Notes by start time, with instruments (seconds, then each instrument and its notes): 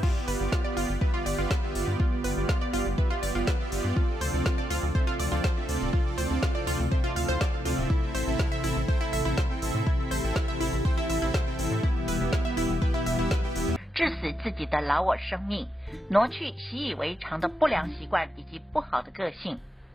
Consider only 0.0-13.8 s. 0.03 analog synth pad D3 F3 G3 B3 F4, synth pluck F4, supersaw synth F4 G4 D5, kick, crash
0.16 supersaw synth B3 F4 G4 D5
0.28 analog synth bass G1, synth pluck B4, open hi-hat
0.40 analog synth bass G1, supersaw synth B3 F4 G4 D5
0.52 synth pluck F4, kick, snare
0.64 supersaw synth B3 F4 G4 D5, synth pluck D5
0.77 analog synth bass G1, supersaw synth B3 F4 G4 D5, synth pluck F4, open hi-hat
0.89 analog synth bass G1
1.01 supersaw synth B3 F4 G4 E5, synth pluck B4, kick
1.14 supersaw synth B3 F4 G4 D5, synth pluck F4
1.26 analog synth bass G1, synth pluck D5, open hi-hat
1.38 analog synth bass G1, supersaw synth B3 F4 G4 D5, synth pluck F4
1.51 synth pluck B4, kick, snare
1.63 supersaw synth B3 F4 G4 E5
1.75 analog synth bass G1, supersaw synth B3 F4 G4 D5, open hi-hat
1.88 analog synth bass G2
2.00 supersaw synth B3 F4 G4 D5, synth pluck F4, kick
2.12 supersaw synth B3 F4 G4 D5
2.24 analog synth bass G1, synth pluck B4, open hi-hat
2.37 analog synth bass G1, supersaw synth B3 F4 G4 D5
2.49 synth pluck F4, kick, snare
2.61 supersaw synth B3 F4 G4 D5, synth pluck D5
2.73 analog synth bass G1, supersaw synth B3 F4 G4 D5, synth pluck F4, open hi-hat
2.86 analog synth bass G1
2.98 supersaw synth B3 F4 G4 E5, synth pluck B4, kick
3.10 supersaw synth B3 F4 G4 D5, synth pluck F4
3.23 analog synth bass G1, synth pluck D5, open hi-hat
3.35 analog synth bass G1, supersaw synth B3 F4 G4 D5, synth pluck F4
3.47 synth pluck B4, kick, snare
3.60 supersaw synth B3 F4 G4 E5
3.72 analog synth bass G1, supersaw synth B3 F4 G4 D5, open hi-hat
3.84 analog synth bass G2
3.96 analog synth pad C3 A3 D4 F4, supersaw synth C4 F4 A4 D5, synth pluck F4, kick
4.09 supersaw synth C4 F4 A4 D5
4.21 analog synth bass D2, synth pluck C5, open hi-hat
4.34 analog synth bass D2, supersaw synth C4 F4 A4 D5
4.46 synth pluck F4, kick, snare
4.58 supersaw synth C4 F4 A4 D5, synth pluck D5
4.70 analog synth bass D2, supersaw synth C4 F4 A4 D5, synth pluck F4, open hi-hat
4.83 analog synth bass D2
4.95 supersaw synth C4 F4 A4 E5, synth pluck C5, kick
5.07 supersaw synth C4 F4 A4 D5, synth pluck F4
5.19 analog synth bass D2, synth pluck D5, open hi-hat
5.32 analog synth bass D2, supersaw synth C4 F4 A4 D5, synth pluck F4
5.44 synth pluck C5, kick, snare
5.57 supersaw synth C4 F4 A4 E5
5.69 analog synth bass D2, supersaw synth C4 F4 A4 D5, open hi-hat
5.81 analog synth bass D1
5.93 analog synth pad E4, synth pluck F4, supersaw synth F4 A4 D5, kick
6.06 supersaw synth C4 F4 A4 D5
6.18 analog synth bass D2, synth pluck C5, open hi-hat
6.30 analog synth bass D2, supersaw synth C4 F4 A4 D5
6.42 synth pluck F4, kick, snare
6.55 supersaw synth C4 F4 A4 D5, synth pluck D5
6.67 analog synth bass D2, supersaw synth C4 F4 A4 D5, synth pluck F4, open hi-hat
6.80 analog synth bass D2
6.92 supersaw synth C4 F4 A4 E5, synth pluck C5, kick
7.04 supersaw synth C4 F4 A4 D5, synth pluck F4
7.16 analog synth bass D2, supersaw synth C4 F4 A4 F5, synth pluck F5, open hi-hat
7.29 analog synth bass D2, synth pluck C5
7.41 supersaw synth F4 A4 F5, synth pluck D5, kick, snare
7.65 analog synth bass D2, supersaw synth C4 F4 A4 D5, synth pluck F4, open hi-hat
7.78 analog synth bass D1, supersaw synth C4 F4 A4 E5
7.90 analog synth pad E3 A4, synth pluck E4, supersaw synth A4, kick
8.02 supersaw synth C4 E4 A4 E5
8.15 analog synth bass A1, synth pluck C5, open hi-hat
8.27 analog synth bass A1, supersaw synth C4 E4 A4 E5
8.39 synth pluck E4, kick, snare
8.52 supersaw synth C4 E4 A4 E5, synth pluck E5
8.64 analog synth bass A1, supersaw synth C4 E4 A4 E5, synth pluck E4, open hi-hat
8.76 analog synth bass A1
8.88 supersaw synth C4 E4 A4 G5, synth pluck C5, kick
9.01 supersaw synth C4 E4 A4 E5, synth pluck E4
9.13 analog synth bass A1, synth pluck E5, open hi-hat
9.25 analog synth bass A1, supersaw synth C4 E4 A4 E5, synth pluck E4
9.37 synth pluck C5, kick, snare
9.50 supersaw synth C4 E4 A4 G5
9.62 analog synth bass A1, supersaw synth C4 E4 A4 E5, open hi-hat
9.75 analog synth bass A2
9.87 supersaw synth C4 E4 A4 E5, synth pluck E4, analog synth pad G4, kick
9.99 supersaw synth C4 E4 A4 E5
10.11 analog synth bass A1, synth pluck C5, open hi-hat
10.24 analog synth bass A1, supersaw synth C4 E4 A4 E5
10.36 synth pluck E4, kick, snare
10.48 supersaw synth C4 E4 A4 E5, synth pluck E5
10.60 analog synth bass A1, supersaw synth C4 E4 A4 E5, synth pluck E4, open hi-hat
10.73 analog synth bass A1
10.85 supersaw synth C4 E4 A4 G5, synth pluck C5, kick
10.98 supersaw synth C4 E4 A4 E5, synth pluck E4
11.10 analog synth bass A1, synth pluck E5, open hi-hat
11.22 analog synth bass A1, supersaw synth C4 E4 A4 E5, synth pluck E4
11.34 synth pluck C5, kick, snare
11.47 supersaw synth C4 E4 A4 G5
11.59 analog synth bass A1, supersaw synth C4 E4 A4 E5, open hi-hat
11.71 analog synth bass A2
11.83 analog synth pad B2 G3 G4, supersaw synth B3 E4 G4 E5, synth pluck E4, kick
11.96 supersaw synth B3 E4 G4 E5
12.08 analog synth bass E1, synth pluck B4, open hi-hat
12.20 analog synth bass E1, supersaw synth B3 E4 G4 E5
12.33 synth pluck E4, kick, snare
12.45 supersaw synth B3 E4 G4 E5, synth pluck E5
12.57 analog synth bass E1, supersaw synth B3 E4 G4 E5, synth pluck E4, open hi-hat
12.70 analog synth bass E1
12.82 supersaw synth B3 E4 G4 G5, synth pluck B4, kick
12.94 supersaw synth B3 E4 G4 E5, synth pluck E4
13.06 analog synth bass E1, synth pluck E5, open hi-hat
13.19 analog synth bass E1, supersaw synth B3 E4 G4 E5, synth pluck E4
13.31 synth pluck B4, kick, snare
13.43 supersaw synth B3 E4 G4 G5
13.55 analog synth bass E1, supersaw synth B3 E4 G4 E5, open hi-hat
13.68 analog synth bass E2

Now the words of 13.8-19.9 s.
致死自己的老我生命，挪去习以为常的不良习惯以及不好的个性，